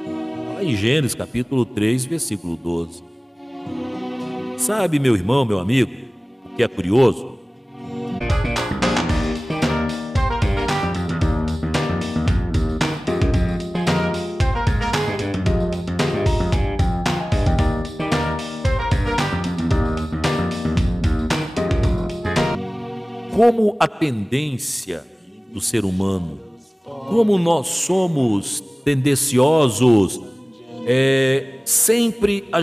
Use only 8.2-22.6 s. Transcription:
8.30 F3 D4 G#4, kick, closed hi-hat, tambourine
8.44 A#2, tambourine
8.56 F3 D4 G#4, clap, closed hi-hat, tambourine
8.71 C2
8.82 A#1 F3 A#3 D4 G4 G#4 C5, clap, open hi-hat, tambourine
8.97 E2, clap, closed hi-hat
9.09 D#2 A#3 D#4 G4 D5, kick, closed hi-hat, crash, tambourine
9.23 tambourine
9.35 closed hi-hat, tambourine
9.50 D#3 G3 G4, tambourine
9.62 D#2 A#3 D#4 G4 A#4 C5, snare, clap, closed hi-hat, tambourine
9.69 D5
9.89 open hi-hat, tambourine
10.15 C4 C5, kick, closed hi-hat, tambourine
10.30 A#3 A#4
10.42 G2, kick, closed hi-hat, tambourine
10.56 A#3 A#4, tambourine
10.68 G3 G4, snare, clap, closed hi-hat, tambourine
10.83 F2
10.95 F2, closed hi-hat, tambourine
11.09 E2, closed hi-hat
11.21 D#2 A#3 D#4 G4 D5, kick, closed hi-hat, tambourine
11.48 closed hi-hat, tambourine
11.63 D#2
11.74 A#3 D#4 G4 D5, snare, clap, closed hi-hat, tambourine
11.89 F2
12.01 open hi-hat, tambourine
12.16 D#2
12.28 F2, kick, closed hi-hat, tambourine
12.54 D#2, kick, closed hi-hat, tambourine
12.69 tambourine
12.81 D#3, snare, clap, closed hi-hat, tambourine
13.07 F2 G#3 F4 G4 D#5, closed hi-hat, tambourine
13.22 F#2, kick, closed hi-hat
13.34 F2, kick, closed hi-hat, tambourine
13.48 tambourine
13.60 closed hi-hat, tambourine
13.75 F3 G#3 G#4, tambourine
13.87 F2 G#3 A#3 F4 G4 A#4 D#5, snare, clap, closed hi-hat, tambourine
14.14 open hi-hat, tambourine
14.40 C4 C5, kick, closed hi-hat, tambourine
14.54 A#3 A#4
14.67 G#2, kick, closed hi-hat, tambourine
14.81 A#3 A#4, tambourine
14.93 G#3 G#4, snare, clap, closed hi-hat, tambourine
15.07 G2
15.19 G2, closed hi-hat, tambourine
15.34 F#2, closed hi-hat
15.46 F2 G#3 F4 G4 D#5, kick, closed hi-hat, tambourine
15.60 tambourine
15.73 closed hi-hat, tambourine
15.87 F2, closed hi-hat
15.99 G#3 F4 G4 D#5, snare, clap, closed hi-hat, tambourine
16.13 G2
16.26 A#5, kick, open hi-hat, tambourine
16.40 F2
16.52 G2 G#5, kick, closed hi-hat, tambourine
16.79 F2 G5, kick, closed hi-hat, tambourine
17.06 F3 F5 G5 C6, snare, clap, closed hi-hat, tambourine
17.20 D#5 G#5
17.32 G2 D#5, kick, open hi-hat, tambourine
17.46 E2 D5 G5, kick, closed hi-hat, tambourine
17.59 D#2 A#3 D#4 G4 D5, kick, closed hi-hat, tambourine
17.85 closed hi-hat, tambourine
17.99 D#3 G3 G4, tambourine
18.11 D#2 A#3 D#4 G4 A#4 D5, snare, clap, closed hi-hat, tambourine
18.39 open hi-hat, tambourine
18.65 C4 C5, kick, closed hi-hat, tambourine
18.79 A#3 A#4
18.91 G2, kick, closed hi-hat, tambourine
19.05 A#3 A#4, tambourine
19.18 G3 G4, snare, clap, closed hi-hat, tambourine
19.32 F2
19.44 F2, closed hi-hat, tambourine
19.58 E2, closed hi-hat, tambourine
19.70 D#2 A#3 D#4 G4 D5, kick, closed hi-hat, tambourine
19.85 tambourine
19.97 closed hi-hat, tambourine
20.12 D#2
20.24 A#3 D#4 G4 D5, snare, clap, closed hi-hat, tambourine
20.38 F2
20.51 open hi-hat, tambourine
20.65 D#2
20.77 F2, kick, closed hi-hat, tambourine
21.04 D#2, kick, closed hi-hat, tambourine
21.19 tambourine
21.30 D#3, snare, clap, closed hi-hat, tambourine
21.56 F2 G#3 F4 G4 D#5, closed hi-hat, tambourine
21.71 F#2, kick, closed hi-hat, tambourine
21.83 F1, kick, closed hi-hat, tambourine
21.98 tambourine
22.10 closed hi-hat, tambourine
22.24 F2 G#3 G#4, tambourine
22.36 F1 G#3 A#3 F4 G4 A#4 D#5, snare, clap, closed hi-hat, tambourine

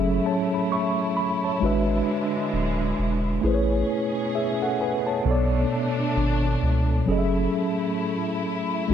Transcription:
Already playing: F#1 A2 F#3 A3 C#4 E4 G#4 A4 E5
0.26 C#5 A5
0.54 B5
0.72 E5 C#6
1.17 B5
1.44 C#5 A5
1.60 G#1 D3 G#3 D4 F#4
1.65 B4 E5
2.53 D1
2.99 E1
3.41 A1 B2 A3 C#4 E4 G#4
3.46 B4 C5
3.54 C#5
4.35 G#4 E5
4.62 A4 F#5
4.81 B4 G#5
5.07 C#5 A5
5.25 B1 B2 A3 B3 D4 A4
5.29 C#5 D5
6.17 G#1
6.63 C#2
7.06 F#1 A2 F#3 A3 C#4 E4 G#4
7.10 A4 D#5
7.18 E5
8.88 G#1 D3 G#3 D4

